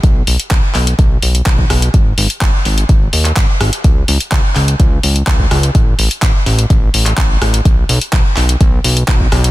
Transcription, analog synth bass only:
X:1
M:4/4
L:1/8
Q:1/4=126
K:G#phr
V:1 name="Analog synth bass" clef=bass
B,,, B,,, B,,, B,,, B,,, B,,, B,,, B,,, | G,,, G,,, G,,, G,,, G,,, D,, G,,, G,,, | C,, C,, C,, C,, C,, C,, C,, C,, | A,,, A,,, A,,, A,,, A,,, A,,, A,,, A,,, |
B,,, B,,, B,,, B,,, B,,, B,,, B,,, B,,, |]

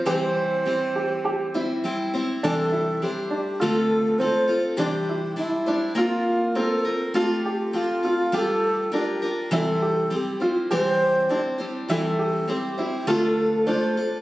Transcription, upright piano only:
X:1
M:4/4
L:1/8
Q:1/4=101
K:Cmix
V:1 name="Upright piano"
G z2 G G E2 z | D E2 D F2 C2 | D E2 D F2 C2 | F G2 F G2 D2 |
E G2 F G2 D2 | E G2 E F2 D2 |]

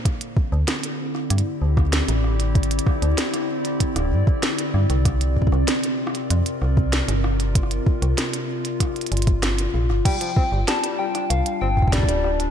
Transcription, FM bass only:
X:1
M:4/4
L:1/16
Q:1/4=96
K:Cmix
V:1 name="FM bass" clef=bass
z3 D,, z4 G,, z D,,3 A,,,3- | A,,,2 z D,, z4 z D,,, G,, z3 G,, C,,- | C,,3 C,, z4 F,, z C,,3 G,,,3- | G,,,2 z C,, z6 G,,,4 B,,, G,,, |
z3 G,,, z4 C,, z G,,,3 D,,,3 |]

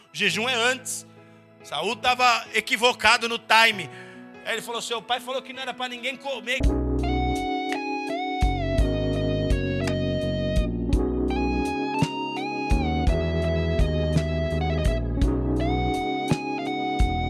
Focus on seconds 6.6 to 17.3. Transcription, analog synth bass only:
X:1
M:6/8
L:1/8
Q:3/8=56
K:B
V:1 name="Analog synth bass" clef=bass
B,,,2 F,,, z2 F,,, | G,,,2 F,,,2 F,,, A,,, | B,,,2 D,, z2 D,, | E,,2 D,,2 D,, A,,, |
B,,,2 E,,, z2 E,,, |]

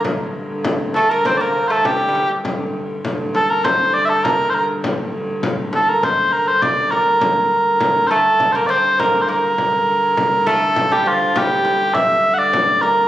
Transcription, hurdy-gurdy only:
X:1
M:2/4
L:1/8
Q:1/4=101
K:Gm
V:1 name="Hurdy-gurdy" clef=bass
[G,,D,]4- | [G,,D,]4 | [G,,D,]4- | [G,,D,]4- |
[G,,D,]4- | [G,,D,]4 | [G,,D,]4- | [G,,D,]4- |
[G,,D,]4- | [G,,D,]4 | [G,,D,]4 |]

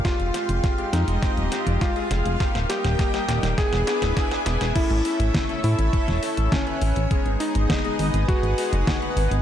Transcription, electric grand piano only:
X:1
M:4/4
L:1/8
Q:1/4=102
K:Fdor
V:1 name="Electric grand piano"
F3 E3 F2- | F G3 ^G4 | [K:Alyd] E3 E3 C2- | C D3 F4 |]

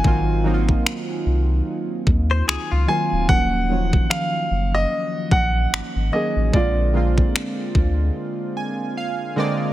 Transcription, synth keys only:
X:1
M:4/4
L:1/8
Q:"Swing 16ths" 1/4=74
K:Ebdor
V:1 name="Synth keys"
[E,G,B,CF] [E,G,B,CEF]4 z2 [E,G,B,CF] | [E,F,G,B,D] [E,F,G,B,D]4 z2 [E,G,B,DA] | [=D,A,B,CF] [D,A,B,CF]4 a f [D,A,B,C=de] |]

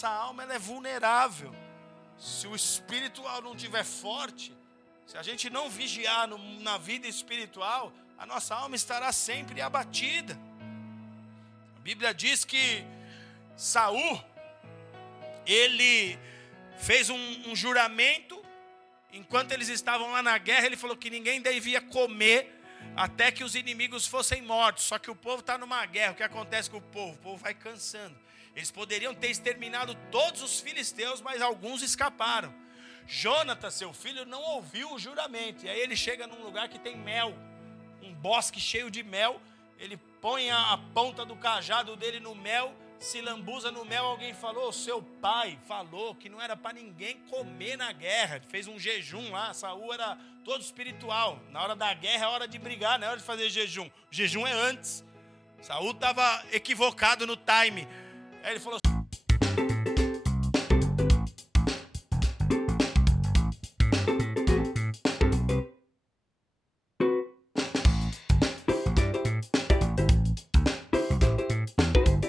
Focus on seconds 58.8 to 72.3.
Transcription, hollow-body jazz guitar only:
X:1
M:4/4
L:1/16
Q:"Swing 16ths" 1/4=107
K:Ador
V:1 name="Hollow-body jazz guitar"
z4 z [CGA] z [CGA] [CGA] z4 [CGA] z [CGB] | z8 z2 [CGA] z4 z | z4 z [CGA] z [CGA] [CGA] z4 [CGA] z [CGB] | z8 z2 [CFB] z4 z |
z6 [EGc] z [EGd] [EGc] z3 [EGd] z [EGc] | z6 [EGc] z [EGc] [EGc] z3 [EGc] z [EGd] |]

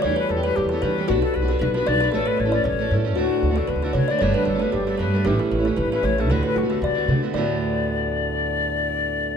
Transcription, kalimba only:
X:1
M:4/4
L:1/8
Q:"Swing" 1/4=230
K:D
V:1 name="Kalimba"
c B A B G A B2 | F A B A B B d B | A B c d c3 z | F3 A B A c d |
c B A B G A B2 | G A B A B B c A | B B F A d3 z | d8- |
d8 |]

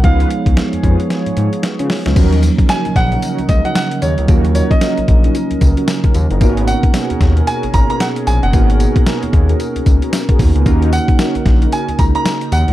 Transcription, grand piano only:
X:1
M:4/4
L:1/16
Q:"Swing 16ths" 1/4=113
K:Ebm
V:1 name="Grand piano"
f12 z4 | z4 a2 g4 e g g2 d2- | d2 d e8- e3 z2 | z2 g6 a2 b b g2 a g- |
g8- g3 z4 z | z2 g6 a2 b b3 g2 |]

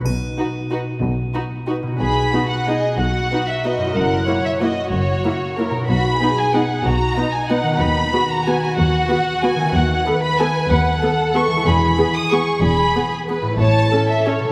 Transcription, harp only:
X:1
M:3/4
L:1/8
Q:1/4=185
K:B
V:1 name="Harp"
[B,,DFB]6- | [B,,DFB]6 | [B,,DFB]6- | [B,,DFB]6 |
[F,,EFA]6- | [F,,EFA]6 | [B,,DFB]6- | [B,,DFB]6 |
[D,B,FB]6- | [D,B,FB]6 | [K:E] [D,A,FB]6- | [D,A,FB]6 |
[E,G,EB]6- | [E,G,EB]6 | [A,,A,Ec]6 |]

